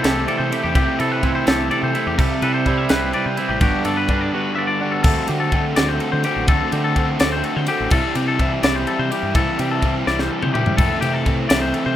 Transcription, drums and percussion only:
0.04 snare, ride
0.28 ride
0.52 ride
0.75 kick, ride
1.00 ride
1.23 kick, ride
1.47 snare, ride
1.71 ride
1.95 ride
2.19 kick, crash
2.42 ride
2.66 kick, ride
2.89 snare, ride
3.13 ride
3.37 ride
3.61 kick, ride
3.85 ride
4.08 kick, ride
5.04 kick, crash
5.28 ride
5.52 kick, ride
5.76 snare, ride
6.00 ride
6.24 ride
6.48 kick, ride
6.72 ride
6.96 kick, ride
7.20 snare, ride
7.44 ride
7.67 ride
7.90 kick, crash
8.15 ride
8.39 kick, ride
8.63 snare, ride
8.87 ride
9.12 ride
9.35 kick, ride
9.59 ride
9.82 kick, ride
10.07 snare
10.19 snare
10.42 mid tom
10.55 mid tom
10.66 floor tom
10.78 kick, crash
11.02 ride
11.26 kick, ride
11.50 snare, ride
11.74 ride

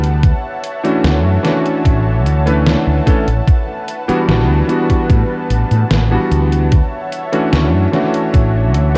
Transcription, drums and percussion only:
0.03 closed hi-hat
0.23 kick, closed hi-hat
0.64 closed hi-hat
0.85 closed hi-hat
1.04 snare, closed hi-hat
1.45 snare, closed hi-hat
1.66 closed hi-hat
1.85 kick, closed hi-hat
2.26 closed hi-hat
2.47 closed hi-hat
2.66 snare, closed hi-hat
3.07 kick, closed hi-hat
3.28 closed hi-hat
3.48 kick, closed hi-hat
3.88 closed hi-hat
4.09 closed hi-hat
4.29 snare, closed hi-hat
4.69 closed hi-hat
4.90 kick, closed hi-hat
5.10 kick, closed hi-hat
5.50 closed hi-hat
5.71 closed hi-hat
5.91 snare, closed hi-hat
6.31 closed hi-hat
6.52 closed hi-hat
6.72 kick, closed hi-hat
7.12 closed hi-hat
7.33 closed hi-hat
7.53 snare, closed hi-hat
7.93 snare, closed hi-hat
8.14 closed hi-hat
8.34 kick, closed hi-hat
8.75 closed hi-hat

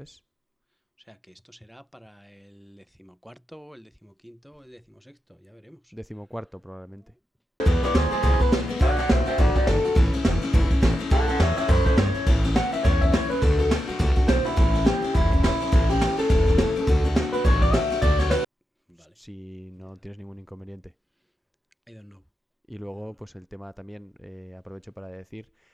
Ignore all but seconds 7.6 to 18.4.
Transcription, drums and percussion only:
7.66 kick, ride
7.84 snare, ride
7.95 snare, ride
8.12 ride
8.24 kick, snare, ride
8.41 kick, ride
8.52 snare, ride
8.70 ride
8.81 kick, ride
8.98 snare, ride
9.09 snare, ride
9.27 ride
9.38 kick, snare, ride
9.55 kick, snare, ride
9.67 snare, ride
9.85 ride
9.96 kick, ride
10.13 ride
10.25 snare, ride
10.42 ride
10.54 kick, ride
10.71 kick, ride
10.83 snare, ride
11.00 ride
11.11 kick, ride
11.29 ride
11.40 snare, ride
11.57 ride
11.69 kick, ride
11.86 kick, ride
11.98 snare, ride
12.15 ride
12.26 kick, ride
12.44 snare, ride
12.56 snare, ride
12.73 ride
12.85 kick, snare, ride
13.02 kick, ride
13.14 snare, ride
13.31 ride
13.42 kick, ride
13.59 ride
13.71 snare, ride
13.88 ride
14.00 kick, ride
14.17 kick, ride
14.28 snare, ride
14.46 ride
14.57 kick, ride
14.75 ride
14.86 snare, ride
15.04 ride
15.15 kick, ride
15.32 kick, ride
15.44 snare, ride
15.61 ride
15.72 kick, ride
15.90 ride
16.01 snare, ride
16.19 ride
16.30 kick, snare, ride
16.47 kick, snare, ride
16.58 snare, ride
16.76 ride
16.87 kick, ride
17.04 ride
17.16 snare, ride
17.33 ride
17.45 kick, ride
17.62 kick, ride
17.74 snare, ride
17.91 snare, ride
18.02 kick, ride
18.20 snare, ride
18.31 snare, ride

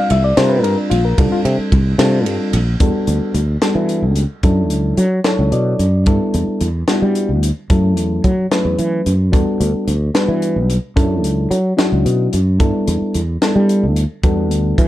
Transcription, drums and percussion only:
0.10 ride
0.37 snare, ride
0.64 ride
0.91 ride
1.18 kick, ride
1.45 ride
1.72 kick, ride
1.99 snare, ride
2.26 ride
2.53 ride
2.80 kick, closed hi-hat
3.07 closed hi-hat
3.34 closed hi-hat
3.62 snare, closed hi-hat
3.89 closed hi-hat
4.16 closed hi-hat
4.43 kick, closed hi-hat
4.70 closed hi-hat
4.97 closed hi-hat
5.24 snare, closed hi-hat
5.52 closed hi-hat
5.79 closed hi-hat
6.06 kick, closed hi-hat
6.34 closed hi-hat
6.61 closed hi-hat
6.88 snare, closed hi-hat
7.15 closed hi-hat
7.43 closed hi-hat
7.70 kick, closed hi-hat
7.97 closed hi-hat
8.24 kick, closed hi-hat
8.52 snare, closed hi-hat
8.79 closed hi-hat
9.06 closed hi-hat
9.33 kick, closed hi-hat
9.61 closed hi-hat
9.88 closed hi-hat
10.15 snare, closed hi-hat
10.42 closed hi-hat
10.70 closed hi-hat
10.97 kick, closed hi-hat
11.24 closed hi-hat
11.51 closed hi-hat
11.79 snare, closed hi-hat
12.06 closed hi-hat
12.33 closed hi-hat
12.60 kick, closed hi-hat
12.88 closed hi-hat
13.14 closed hi-hat
13.42 snare, closed hi-hat
13.69 closed hi-hat
13.96 closed hi-hat
14.23 kick, closed hi-hat
14.51 closed hi-hat
14.78 kick, closed hi-hat

